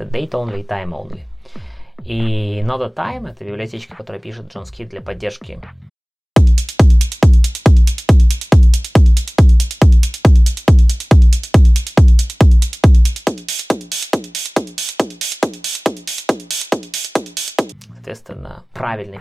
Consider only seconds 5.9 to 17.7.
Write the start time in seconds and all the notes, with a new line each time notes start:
6.36 kick, closed hi-hat
6.47 closed hi-hat
6.58 closed hi-hat
6.69 closed hi-hat
6.79 kick, closed hi-hat
6.90 closed hi-hat
7.01 closed hi-hat
7.12 closed hi-hat
7.23 kick, closed hi-hat
7.33 closed hi-hat
7.44 closed hi-hat
7.55 closed hi-hat
7.66 kick, closed hi-hat
7.77 closed hi-hat
7.87 closed hi-hat
7.98 closed hi-hat
8.09 kick, closed hi-hat
8.20 closed hi-hat
8.31 closed hi-hat
8.41 closed hi-hat
8.52 kick, closed hi-hat
8.63 closed hi-hat
8.74 closed hi-hat
8.84 closed hi-hat
8.95 kick, closed hi-hat
9.06 closed hi-hat
9.17 closed hi-hat
9.28 closed hi-hat
9.38 kick, closed hi-hat
9.49 closed hi-hat
9.60 closed hi-hat
9.71 closed hi-hat
9.82 kick, closed hi-hat
9.92 closed hi-hat
10.03 closed hi-hat
10.14 closed hi-hat
10.25 kick, closed hi-hat
10.36 closed hi-hat
10.46 closed hi-hat
10.57 closed hi-hat
10.68 kick, closed hi-hat
10.79 closed hi-hat
10.89 closed hi-hat
11.00 closed hi-hat
11.11 kick, closed hi-hat
11.22 closed hi-hat
11.33 closed hi-hat
11.43 closed hi-hat
11.54 kick, closed hi-hat
11.65 closed hi-hat
11.76 closed hi-hat
11.87 closed hi-hat
11.97 kick, closed hi-hat
12.08 closed hi-hat
12.19 closed hi-hat
12.30 closed hi-hat
12.41 kick, closed hi-hat
12.51 closed hi-hat
12.62 closed hi-hat
12.73 closed hi-hat
12.84 kick, closed hi-hat
12.95 closed hi-hat
13.05 closed hi-hat
13.16 closed hi-hat
13.27 kick, closed hi-hat
13.38 closed hi-hat
13.49 open hi-hat
13.59 closed hi-hat
13.70 kick, closed hi-hat
13.81 closed hi-hat
13.92 open hi-hat
14.02 closed hi-hat
14.13 kick, closed hi-hat
14.24 closed hi-hat
14.35 open hi-hat
14.46 closed hi-hat
14.56 kick, closed hi-hat
14.67 closed hi-hat
14.78 open hi-hat
14.89 closed hi-hat
15.00 kick, closed hi-hat
15.10 closed hi-hat
15.21 open hi-hat
15.32 closed hi-hat
15.43 kick, closed hi-hat
15.54 closed hi-hat
15.64 open hi-hat
15.75 closed hi-hat
15.86 kick, closed hi-hat
15.97 closed hi-hat
16.07 open hi-hat
16.18 closed hi-hat
16.29 kick, closed hi-hat
16.40 closed hi-hat
16.51 open hi-hat
16.61 closed hi-hat
16.72 kick, closed hi-hat
16.83 closed hi-hat
16.94 open hi-hat
17.05 closed hi-hat
17.15 kick, closed hi-hat
17.26 closed hi-hat
17.37 open hi-hat
17.48 closed hi-hat
17.59 kick, closed hi-hat